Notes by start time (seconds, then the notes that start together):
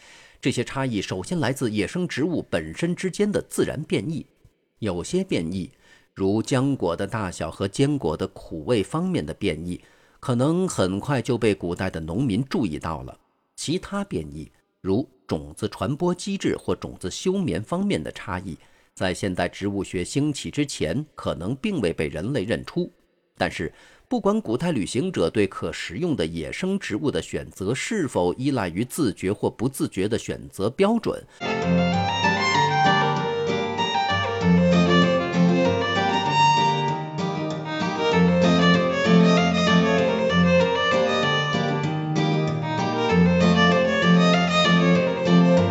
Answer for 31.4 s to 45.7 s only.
Already playing: C3
31.47 A4
31.62 F2 C5
31.78 F5
31.92 G2 G5
32.08 A#5
32.23 G3 A#3 D4 G4 A5
32.38 C6
32.54 D3 A#5
32.70 G5
32.84 G3 A#3 D4 G4 D5
33.01 A#4
33.16 G2 A#4
33.47 G3 A#3 D4 G4
33.78 A2 A#5
33.94 G5
34.09 G2 D5
34.26 A#4
34.41 F2 A4
34.58 C5
34.71 F3 A3 C4 F4 D#5
34.87 C4 F4 D5
35.02 C3 C5
35.20 F4
35.33 F3 A3 C4 F4 A4
35.49 C4 F4 C5
35.65 G2 A#4
35.81 D5
35.95 G3 A#3 D4 G4 G5
36.11 D4 G4 A#5
36.26 D3 A#5
36.57 G3 A#3 D4 G4
36.88 D#3
37.18 G3 A#3 D#4 G4
37.35 D#4 G4
37.50 A#2
37.66 D#4
37.80 G3 A#3 D#4 G4
37.96 D#4 G4 A#4
38.11 F2 A4
38.28 C5
38.42 F3 A3 C4 F4 D#5
38.57 C4 F4 D5
38.74 C3 C5
38.91 C#5
39.04 F3 A3 C4 F4 D5
39.22 D#5
39.36 F2 F5
39.53 D#5
39.66 F3 A3 C4 F4 D5
39.84 C#5
39.97 C3 C5
40.08 A#4
40.19 C5
40.29 F2 D5
40.45 C5
40.60 G2 A#4
40.75 D5
40.91 G3 A#3 D4 G4 C5
41.07 D#5
41.23 D3 D5
41.53 G3 A#3 D4 G4
41.68 D4 G4
41.83 D#3
42.16 G3 A#3 D#4 G4
42.32 D#4 G4
42.47 A#2
42.62 D#4
42.78 G3 A#3 D#4 G4
42.94 A#4
43.09 F2 A4
43.25 C5
43.40 F3 A3 C4 F4 D#5
43.56 D5
43.71 C3 C5
43.86 C#5
44.02 F3 A3 C4 F4 D5
44.18 D#5
44.33 F2 F5
44.49 D#5
44.64 F3 A3 C4 F4 D5
44.80 C4 F4 C#5
44.95 C3 C5
45.07 A#4
45.17 C5
45.25 F3 A3 C4 F4 D5
45.43 C5
45.57 G2 A#4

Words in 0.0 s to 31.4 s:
这些差异首先来自野生植物本身之间的自然变异。有些变异，如浆果的大小和坚果的苦味方面的变异，可能很快就被古代的农民注意到了。其他变异，如种子传播机制或种子休眠方面的差异，在现代植物学兴起之前，可能并未被人类认出。但是，不管古代旅行者对可食用的野生植物的选择是否依赖于自觉或不自觉的选择标准，